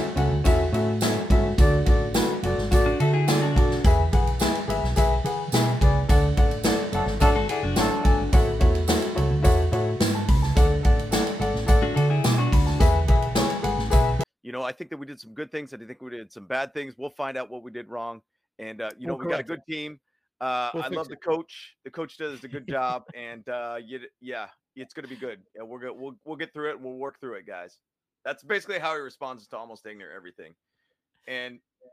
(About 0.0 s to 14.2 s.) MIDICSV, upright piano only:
0, 0, Header, 1, 2, 480
1, 0, Start_track
1, 0, Tempo, 561272
1, 1354, Time_signature, 4, 2, 24, 8
1, 12175, End_track
2, 0, Start_track
2, 0, Title_t, "Upright piano"
2, 0, Program_c, 0, 0
2, 0, Note_on_c, 0, 45, 73
2, 114, Note_off_c, 0, 45, 0
2, 135, Note_on_c, 0, 61, 91
2, 139, Note_on_c, 0, 64, 78
2, 142, Note_on_c, 0, 66, 81
2, 146, Note_on_c, 0, 69, 80
2, 153, Note_on_c, 0, 78, 105
2, 278, Note_off_c, 0, 61, 0
2, 280, Note_off_c, 0, 64, 0
2, 281, Note_off_c, 0, 66, 0
2, 283, Note_off_c, 0, 69, 0
2, 287, Note_off_c, 0, 78, 0
2, 379, Note_on_c, 0, 61, 112
2, 384, Note_on_c, 0, 64, 102
2, 388, Note_on_c, 0, 66, 105
2, 392, Note_on_c, 0, 69, 99
2, 401, Note_on_c, 0, 76, 125
2, 520, Note_off_c, 0, 61, 0
2, 523, Note_off_c, 0, 64, 0
2, 525, Note_off_c, 0, 66, 0
2, 527, Note_off_c, 0, 69, 0
2, 531, Note_off_c, 0, 76, 0
2, 621, Note_on_c, 0, 61, 81
2, 624, Note_on_c, 0, 64, 78
2, 627, Note_on_c, 0, 66, 85
2, 631, Note_on_c, 0, 69, 80
2, 635, Note_on_c, 0, 76, 102
2, 762, Note_off_c, 0, 61, 0
2, 764, Note_off_c, 0, 64, 0
2, 765, Note_off_c, 0, 66, 0
2, 767, Note_off_c, 0, 69, 0
2, 769, Note_off_c, 0, 76, 0
2, 873, Note_on_c, 0, 64, 72
2, 874, Note_on_c, 0, 61, 83
2, 880, Note_on_c, 0, 66, 77
2, 884, Note_on_c, 0, 69, 83
2, 884, Note_on_c, 0, 76, 100
2, 1009, Note_off_c, 0, 61, 0
2, 1009, Note_off_c, 0, 64, 0
2, 1012, Note_off_c, 0, 66, 0
2, 1014, Note_off_c, 0, 69, 0
2, 1014, Note_off_c, 0, 76, 0
2, 1112, Note_on_c, 0, 61, 95
2, 1115, Note_on_c, 0, 64, 88
2, 1119, Note_on_c, 0, 66, 92
2, 1123, Note_on_c, 0, 69, 83
2, 1128, Note_on_c, 0, 76, 108
2, 1249, Note_off_c, 0, 61, 0
2, 1250, Note_off_c, 0, 64, 0
2, 1252, Note_off_c, 0, 66, 0
2, 1254, Note_off_c, 0, 69, 0
2, 1257, Note_off_c, 0, 76, 0
2, 1356, Note_on_c, 0, 66, 98
2, 1365, Note_on_c, 0, 50, 71
2, 1367, Note_on_c, 0, 69, 96
2, 1373, Note_on_c, 0, 74, 119
2, 1491, Note_off_c, 0, 66, 0
2, 1497, Note_off_c, 0, 69, 0
2, 1500, Note_off_c, 0, 74, 0
2, 1588, Note_on_c, 0, 66, 99
2, 1603, Note_on_c, 0, 69, 84
2, 1613, Note_on_c, 0, 74, 102
2, 1728, Note_off_c, 0, 66, 0
2, 1735, Note_off_c, 0, 69, 0
2, 1740, Note_off_c, 0, 74, 0
2, 1838, Note_on_c, 0, 66, 97
2, 1844, Note_on_c, 0, 69, 81
2, 1853, Note_on_c, 0, 71, 105
2, 1973, Note_off_c, 0, 66, 0
2, 1976, Note_off_c, 0, 69, 0
2, 1981, Note_off_c, 0, 71, 0
2, 2048, Note_off_c, 0, 50, 0
2, 2081, Note_on_c, 0, 66, 98
2, 2087, Note_on_c, 0, 69, 80
2, 2095, Note_on_c, 0, 74, 98
2, 2215, Note_off_c, 0, 66, 0
2, 2218, Note_off_c, 0, 69, 0
2, 2222, Note_off_c, 0, 74, 0
2, 2319, Note_on_c, 0, 66, 118
2, 2329, Note_on_c, 0, 69, 102
2, 2339, Note_on_c, 0, 74, 127
2, 2454, Note_off_c, 0, 66, 0
2, 2460, Note_off_c, 0, 69, 0
2, 2465, Note_off_c, 0, 74, 0
2, 2567, Note_on_c, 0, 66, 91
2, 2576, Note_on_c, 0, 69, 86
2, 2576, Note_on_c, 0, 76, 94
2, 2699, Note_off_c, 0, 66, 0
2, 2703, Note_off_c, 0, 69, 0
2, 2708, Note_off_c, 0, 76, 0
2, 2800, Note_on_c, 0, 66, 86
2, 2806, Note_on_c, 0, 78, 80
2, 2810, Note_on_c, 0, 69, 88
2, 2820, Note_on_c, 0, 74, 93
2, 2915, Note_off_c, 0, 78, 0
2, 2930, Note_on_c, 0, 81, 78
2, 2936, Note_off_c, 0, 66, 0
2, 2941, Note_off_c, 0, 69, 0
2, 2946, Note_off_c, 0, 74, 0
2, 3037, Note_off_c, 0, 81, 0
2, 3046, Note_on_c, 0, 66, 99
2, 3052, Note_on_c, 0, 81, 77
2, 3053, Note_on_c, 0, 69, 86
2, 3064, Note_on_c, 0, 74, 98
2, 3179, Note_off_c, 0, 66, 0
2, 3183, Note_off_c, 0, 69, 0
2, 3188, Note_off_c, 0, 74, 0
2, 3270, Note_off_c, 0, 81, 0
2, 3294, Note_on_c, 0, 68, 117
2, 3300, Note_on_c, 0, 52, 79
2, 3300, Note_on_c, 0, 71, 96
2, 3308, Note_on_c, 0, 76, 112
2, 3423, Note_off_c, 0, 68, 0
2, 3426, Note_off_c, 0, 71, 0
2, 3430, Note_off_c, 0, 76, 0
2, 3528, Note_on_c, 0, 68, 93
2, 3536, Note_on_c, 0, 71, 79
2, 3546, Note_on_c, 0, 78, 102
2, 3661, Note_off_c, 0, 68, 0
2, 3665, Note_off_c, 0, 71, 0
2, 3670, Note_off_c, 0, 78, 0
2, 3764, Note_on_c, 0, 68, 94
2, 3773, Note_on_c, 0, 71, 86
2, 3783, Note_on_c, 0, 76, 101
2, 3899, Note_off_c, 0, 68, 0
2, 3903, Note_off_c, 0, 71, 0
2, 3908, Note_off_c, 0, 76, 0
2, 3978, Note_off_c, 0, 52, 0
2, 3998, Note_on_c, 0, 68, 94
2, 4010, Note_on_c, 0, 71, 84
2, 4016, Note_on_c, 0, 76, 109
2, 4136, Note_off_c, 0, 68, 0
2, 4142, Note_off_c, 0, 71, 0
2, 4145, Note_off_c, 0, 76, 0
2, 4243, Note_on_c, 0, 68, 115
2, 4253, Note_on_c, 0, 71, 98
2, 4262, Note_on_c, 0, 76, 125
2, 4379, Note_off_c, 0, 68, 0
2, 4384, Note_off_c, 0, 71, 0
2, 4388, Note_off_c, 0, 76, 0
2, 4486, Note_on_c, 0, 68, 86
2, 4495, Note_on_c, 0, 71, 80
2, 4502, Note_on_c, 0, 78, 86
2, 4621, Note_off_c, 0, 68, 0
2, 4625, Note_off_c, 0, 71, 0
2, 4628, Note_off_c, 0, 78, 0
2, 4730, Note_on_c, 0, 68, 92
2, 4739, Note_on_c, 0, 71, 84
2, 4746, Note_on_c, 0, 76, 103
2, 4863, Note_off_c, 0, 68, 0
2, 4867, Note_off_c, 0, 71, 0
2, 4870, Note_off_c, 0, 76, 0
2, 4968, Note_on_c, 0, 68, 96
2, 4978, Note_on_c, 0, 71, 83
2, 4984, Note_on_c, 0, 74, 102
2, 5102, Note_off_c, 0, 68, 0
2, 5107, Note_off_c, 0, 71, 0
2, 5110, Note_off_c, 0, 74, 0
2, 5204, Note_on_c, 0, 69, 114
2, 5210, Note_on_c, 0, 74, 105
2, 5215, Note_on_c, 0, 50, 72
2, 5221, Note_on_c, 0, 78, 112
2, 5340, Note_off_c, 0, 69, 0
2, 5343, Note_off_c, 0, 74, 0
2, 5348, Note_off_c, 0, 78, 0
2, 5446, Note_on_c, 0, 69, 83
2, 5453, Note_on_c, 0, 74, 83
2, 5459, Note_on_c, 0, 78, 108
2, 5581, Note_off_c, 0, 69, 0
2, 5584, Note_off_c, 0, 74, 0
2, 5587, Note_off_c, 0, 78, 0
2, 5683, Note_on_c, 0, 69, 97
2, 5692, Note_on_c, 0, 74, 85
2, 5700, Note_on_c, 0, 78, 99
2, 5819, Note_off_c, 0, 69, 0
2, 5824, Note_off_c, 0, 74, 0
2, 5828, Note_off_c, 0, 78, 0
2, 5895, Note_off_c, 0, 50, 0
2, 5919, Note_on_c, 0, 69, 92
2, 5929, Note_on_c, 0, 74, 75
2, 5940, Note_on_c, 0, 78, 102
2, 6057, Note_off_c, 0, 69, 0
2, 6062, Note_off_c, 0, 74, 0
2, 6068, Note_off_c, 0, 78, 0
2, 6159, Note_on_c, 0, 69, 110
2, 6166, Note_on_c, 0, 74, 109
2, 6177, Note_on_c, 0, 78, 119
2, 6297, Note_off_c, 0, 69, 0
2, 6301, Note_off_c, 0, 74, 0
2, 6306, Note_off_c, 0, 78, 0
2, 6399, Note_on_c, 0, 69, 83
2, 6412, Note_on_c, 0, 74, 75
2, 6420, Note_on_c, 0, 78, 96
2, 6537, Note_off_c, 0, 69, 0
2, 6543, Note_off_c, 0, 74, 0
2, 6548, Note_off_c, 0, 78, 0
2, 6642, Note_on_c, 0, 69, 85
2, 6650, Note_on_c, 0, 74, 75
2, 6660, Note_on_c, 0, 78, 103
2, 6779, Note_off_c, 0, 69, 0
2, 6783, Note_off_c, 0, 74, 0
2, 6787, Note_off_c, 0, 78, 0
2, 6864, Note_on_c, 0, 69, 93
2, 6872, Note_on_c, 0, 74, 86
2, 6887, Note_on_c, 0, 80, 102
2, 7009, Note_off_c, 0, 69, 0
2, 7014, Note_off_c, 0, 74, 0
2, 7021, Note_off_c, 0, 80, 0
2, 7118, Note_on_c, 0, 64, 107
2, 7121, Note_on_c, 0, 66, 96
2, 7125, Note_on_c, 0, 45, 73
2, 7127, Note_on_c, 0, 69, 93
2, 7128, Note_on_c, 0, 73, 86
2, 7135, Note_on_c, 0, 78, 127
2, 7256, Note_off_c, 0, 64, 0
2, 7258, Note_off_c, 0, 66, 0
2, 7261, Note_off_c, 0, 69, 0
2, 7261, Note_off_c, 0, 73, 0
2, 7264, Note_off_c, 0, 78, 0
2, 7349, Note_on_c, 0, 64, 91
2, 7355, Note_on_c, 0, 66, 78
2, 7358, Note_on_c, 0, 69, 77
2, 7361, Note_on_c, 0, 73, 82
2, 7368, Note_on_c, 0, 78, 100
2, 7492, Note_off_c, 0, 64, 0
2, 7494, Note_off_c, 0, 66, 0
2, 7496, Note_off_c, 0, 69, 0
2, 7498, Note_off_c, 0, 73, 0
2, 7501, Note_off_c, 0, 78, 0
2, 7591, Note_on_c, 0, 64, 90
2, 7593, Note_on_c, 0, 69, 85
2, 7594, Note_on_c, 0, 66, 85
2, 7601, Note_on_c, 0, 73, 80
2, 7602, Note_on_c, 0, 78, 105
2, 7732, Note_off_c, 0, 64, 0
2, 7733, Note_off_c, 0, 69, 0
2, 7734, Note_off_c, 0, 66, 0
2, 7737, Note_off_c, 0, 73, 0
2, 7738, Note_off_c, 0, 78, 0
2, 7809, Note_off_c, 0, 45, 0
2, 7822, Note_on_c, 0, 64, 85
2, 7826, Note_on_c, 0, 66, 85
2, 7831, Note_on_c, 0, 69, 84
2, 7834, Note_on_c, 0, 73, 79
2, 7841, Note_on_c, 0, 76, 96
2, 7968, Note_off_c, 0, 64, 0
2, 7970, Note_off_c, 0, 66, 0
2, 7973, Note_off_c, 0, 69, 0
2, 7974, Note_off_c, 0, 73, 0
2, 7977, Note_off_c, 0, 76, 0
2, 8060, Note_on_c, 0, 64, 117
2, 8063, Note_on_c, 0, 66, 101
2, 8068, Note_on_c, 0, 69, 101
2, 8074, Note_on_c, 0, 73, 97
2, 8077, Note_on_c, 0, 78, 114
2, 8206, Note_off_c, 0, 64, 0
2, 8208, Note_off_c, 0, 66, 0
2, 8211, Note_off_c, 0, 69, 0
2, 8213, Note_off_c, 0, 73, 0
2, 8215, Note_off_c, 0, 78, 0
2, 8310, Note_on_c, 0, 64, 94
2, 8315, Note_on_c, 0, 66, 83
2, 8318, Note_on_c, 0, 69, 85
2, 8321, Note_on_c, 0, 73, 87
2, 8324, Note_on_c, 0, 78, 86
2, 8451, Note_off_c, 0, 64, 0
2, 8454, Note_off_c, 0, 66, 0
2, 8455, Note_off_c, 0, 69, 0
2, 8457, Note_off_c, 0, 73, 0
2, 8458, Note_off_c, 0, 78, 0
2, 8678, Note_on_c, 0, 81, 78
2, 8793, Note_off_c, 0, 81, 0
2, 8797, Note_on_c, 0, 83, 77
2, 8912, Note_off_c, 0, 83, 0
2, 8915, Note_on_c, 0, 81, 77
2, 9026, Note_on_c, 0, 69, 110
2, 9034, Note_on_c, 0, 50, 74
2, 9036, Note_on_c, 0, 74, 97
2, 9042, Note_on_c, 0, 78, 114
2, 9145, Note_off_c, 0, 81, 0
2, 9168, Note_off_c, 0, 69, 0
2, 9174, Note_off_c, 0, 74, 0
2, 9176, Note_off_c, 0, 78, 0
2, 9261, Note_on_c, 0, 69, 90
2, 9271, Note_on_c, 0, 74, 85
2, 9279, Note_on_c, 0, 78, 98
2, 9405, Note_off_c, 0, 69, 0
2, 9411, Note_off_c, 0, 74, 0
2, 9414, Note_off_c, 0, 78, 0
2, 9502, Note_on_c, 0, 69, 95
2, 9511, Note_on_c, 0, 74, 78
2, 9522, Note_on_c, 0, 78, 108
2, 9646, Note_off_c, 0, 69, 0
2, 9650, Note_off_c, 0, 74, 0
2, 9655, Note_off_c, 0, 78, 0
2, 9720, Note_off_c, 0, 50, 0
2, 9744, Note_on_c, 0, 69, 98
2, 9753, Note_on_c, 0, 74, 86
2, 9760, Note_on_c, 0, 78, 111
2, 9886, Note_off_c, 0, 69, 0
2, 9891, Note_off_c, 0, 74, 0
2, 9894, Note_off_c, 0, 78, 0
2, 9975, Note_on_c, 0, 69, 112
2, 9983, Note_on_c, 0, 74, 106
2, 9992, Note_on_c, 0, 78, 125
2, 10122, Note_off_c, 0, 69, 0
2, 10125, Note_off_c, 0, 74, 0
2, 10130, Note_off_c, 0, 78, 0
2, 10213, Note_on_c, 0, 69, 89
2, 10223, Note_on_c, 0, 74, 84
2, 10233, Note_on_c, 0, 78, 86
2, 10360, Note_off_c, 0, 69, 0
2, 10365, Note_off_c, 0, 74, 0
2, 10370, Note_off_c, 0, 78, 0
2, 10477, Note_on_c, 0, 86, 68
2, 10588, Note_on_c, 0, 85, 84
2, 10590, Note_off_c, 0, 86, 0
2, 10705, Note_off_c, 0, 85, 0
2, 10716, Note_on_c, 0, 83, 84
2, 10829, Note_off_c, 0, 83, 0
2, 10831, Note_on_c, 0, 81, 76
2, 10943, Note_on_c, 0, 68, 111
2, 10948, Note_on_c, 0, 52, 73
2, 10949, Note_on_c, 0, 71, 110
2, 10958, Note_on_c, 0, 76, 127
2, 11060, Note_off_c, 0, 81, 0
2, 11084, Note_off_c, 0, 68, 0
2, 11087, Note_off_c, 0, 71, 0
2, 11091, Note_off_c, 0, 76, 0
2, 11185, Note_on_c, 0, 68, 89
2, 11190, Note_on_c, 0, 71, 79
2, 11203, Note_on_c, 0, 76, 105
2, 11324, Note_off_c, 0, 68, 0
2, 11327, Note_off_c, 0, 71, 0
2, 11333, Note_off_c, 0, 76, 0
2, 11424, Note_on_c, 0, 68, 96
2, 11428, Note_on_c, 0, 71, 84
2, 11439, Note_on_c, 0, 73, 104
2, 11563, Note_off_c, 0, 68, 0
2, 11565, Note_off_c, 0, 71, 0
2, 11571, Note_off_c, 0, 73, 0
2, 11634, Note_off_c, 0, 52, 0
2, 11649, Note_on_c, 0, 68, 97
2, 11656, Note_on_c, 0, 71, 80
2, 11665, Note_on_c, 0, 78, 102
2, 11796, Note_off_c, 0, 68, 0
2, 11799, Note_off_c, 0, 71, 0
2, 11803, Note_off_c, 0, 78, 0
2, 11891, Note_on_c, 0, 68, 120
2, 11899, Note_on_c, 0, 71, 112
2, 11909, Note_on_c, 0, 76, 126
2, 12036, Note_off_c, 0, 68, 0
2, 12040, Note_off_c, 0, 71, 0
2, 12045, Note_off_c, 0, 76, 0
2, 12135, Note_on_c, 0, 68, 83
2, 12142, Note_on_c, 0, 71, 84
2, 12175, Note_off_c, 0, 68, 0
2, 12175, Note_off_c, 0, 71, 0
2, 12175, End_track
0, 0, End_of_file